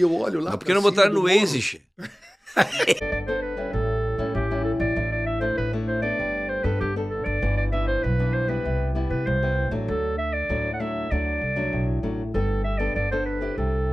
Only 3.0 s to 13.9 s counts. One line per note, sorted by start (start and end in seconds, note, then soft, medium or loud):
3.00 3.22 B3 medium
3.00 3.22 D4 medium
3.00 3.22 A4 medium
3.00 3.10 D5 medium
3.12 3.64 G1 medium
3.12 3.70 D3 medium
3.12 3.19 D5 medium
3.27 3.53 B3 medium
3.27 3.54 D4 medium
3.27 3.54 A4 medium
3.27 3.41 C5 medium
3.42 3.71 B4 medium
3.57 4.14 G3 medium
3.57 4.14 C#4 medium
3.57 4.14 E4 medium
3.73 4.13 A1 medium
3.73 4.32 A2 medium
3.73 4.31 A4 medium
4.18 4.32 A2 medium
4.18 4.45 G3 medium
4.18 4.45 C#4 medium
4.18 4.45 E4 medium
4.35 4.74 A1 medium
4.35 4.93 E3 medium
4.35 4.63 G4 medium
4.51 4.92 G3 medium
4.51 4.92 C#4 medium
4.51 4.92 E4 medium
4.65 4.72 A4 medium
4.80 4.93 A1 medium
4.80 5.09 D5 medium
4.96 5.49 A1 medium
4.96 5.55 A2 medium
4.96 5.37 A3 medium
4.96 5.37 D4 soft
4.96 5.38 E4 medium
5.12 5.26 D5 medium
5.26 5.40 E5 medium
5.41 5.68 A3 medium
5.41 5.68 D4 medium
5.41 5.68 E4 medium
5.41 5.56 C5 medium
5.58 6.10 A1 medium
5.58 6.16 A2 soft
5.58 5.72 B4 medium
5.73 5.99 A3 medium
5.73 5.99 D4 medium
5.73 5.99 E4 medium
5.88 6.02 C5 medium
6.02 6.60 B3 medium
6.02 6.60 D4 medium
6.02 6.60 A4 medium
6.02 6.51 D5 medium
6.19 6.59 G1 medium
6.19 6.77 G3 medium
6.49 6.66 C5 medium
6.64 6.78 G2 medium
6.64 6.90 B3 medium
6.64 6.91 D4 medium
6.64 6.91 A4 medium
6.64 6.80 B4 medium
6.81 7.20 G1 medium
6.81 7.39 D3 medium
6.81 6.94 G4 medium
6.96 7.37 B3 medium
6.96 7.38 D4 medium
6.96 7.38 A4 medium
7.10 7.26 A4 medium
7.25 7.39 G1 medium
7.25 7.56 D5 medium
7.42 7.95 G1 medium
7.42 8.00 G2 medium
7.42 7.68 E3 medium
7.42 7.68 B3 medium
7.42 7.68 D4 medium
7.57 7.64 D5 medium
7.72 8.01 E3 medium
7.72 8.02 B3 medium
7.72 8.02 D4 medium
7.72 7.87 E5 medium
7.87 8.05 C5 medium
8.03 8.56 B1 medium
8.03 8.62 G2 medium
8.03 8.35 B4 medium
8.19 8.45 E3 medium
8.19 8.45 B3 medium
8.19 8.45 D4 medium
8.34 8.51 C5 medium
8.48 8.90 G3 medium
8.48 8.90 B3 medium
8.48 8.91 E4 medium
8.48 8.96 B4 medium
8.65 9.05 C2 medium
8.65 9.23 C3 medium
8.95 9.37 G3 medium
8.95 9.37 B3 medium
8.95 9.37 E4 medium
9.10 9.24 C3 medium
9.10 9.28 B4 medium
9.27 9.66 C2 medium
9.27 9.85 G2 medium
9.27 9.73 C5 medium
9.43 9.68 G3 medium
9.43 9.68 B3 medium
9.43 9.68 E4 medium
9.71 9.85 A1 medium
9.71 10.13 F#3 medium
9.71 10.13 A3 medium
9.71 10.14 D4 medium
9.88 10.41 D2 medium
9.88 10.47 D3 medium
9.88 10.17 A4 medium
10.18 10.35 E5 medium
10.33 10.73 D5 medium
10.49 11.02 D2 medium
10.49 11.08 A2 medium
10.49 10.68 F#3 medium
10.49 10.68 A3 medium
10.49 10.68 D4 medium
10.74 10.82 F#5 medium
10.80 11.06 F#3 medium
10.80 11.06 A3 medium
10.80 11.06 D4 medium
10.80 11.13 E5 medium
11.11 11.37 D2 medium
11.11 11.70 D3 medium
11.11 11.40 F#3 medium
11.11 11.40 A3 soft
11.11 11.41 D4 medium
11.11 12.04 D5 medium
11.41 11.69 C2 medium
11.56 11.98 F#3 medium
11.56 11.98 A3 medium
11.56 11.98 D4 medium
11.73 12.01 B1 medium
11.73 12.31 A2 medium
12.03 12.31 A1 medium
12.03 12.21 F#3 medium
12.03 12.22 A3 medium
12.03 12.22 D4 medium
12.34 12.87 G1 medium
12.34 12.93 G3 medium
12.34 12.63 B3 medium
12.34 12.63 D4 soft
12.34 12.63 A4 medium
12.34 12.64 A4 medium
12.64 12.80 E5 medium
12.78 13.06 B3 medium
12.78 13.06 D4 medium
12.78 13.06 A4 medium
12.78 12.95 D5 medium
12.96 13.48 G1 medium
12.96 13.55 D3 medium
12.96 13.10 D5 medium
13.11 13.38 B3 medium
13.11 13.38 D4 medium
13.11 13.38 A4 medium
13.11 13.25 C5 medium
13.26 13.55 B4 medium
13.41 13.93 C4 medium
13.41 13.93 E4 medium
13.41 13.93 G4 medium
13.58 13.93 C2 medium
13.58 13.93 C3 medium
13.58 13.93 A4 medium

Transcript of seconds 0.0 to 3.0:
eu olho lá. Mas por que não botaram no Waze?